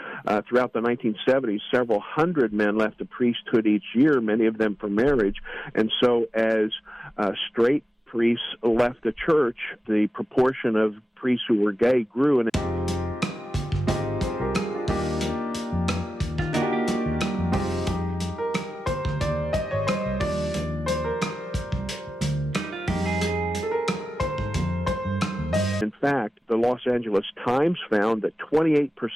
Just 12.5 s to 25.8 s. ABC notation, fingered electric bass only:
X:1
M:4/4
L:1/16
Q:"Swing 16ths" 1/4=90
K:Fdor
V:1 name="Fingered electric bass" clef=bass
F,,,4 z3 G,,, A,,,2 z C,, z2 E,,2- | E,, z2 F,,2 z E,, E, z3 E,, z F,, F,,,2 | F,,3 z4 D,, E,,2 z A,,, z C,, E,,2 | E,,4 z3 C,, z2 D,,2 z2 F,,2- |
F,,3 z4 A,, F,,2 z G,, z E,, G,,2 |]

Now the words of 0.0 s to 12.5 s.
Uh, uh, throughout the 1970s, several hundred men left the priesthood each year, many of them for marriage. And so, as uh, straight priests left the church, the proportion of priests who were gay grew, and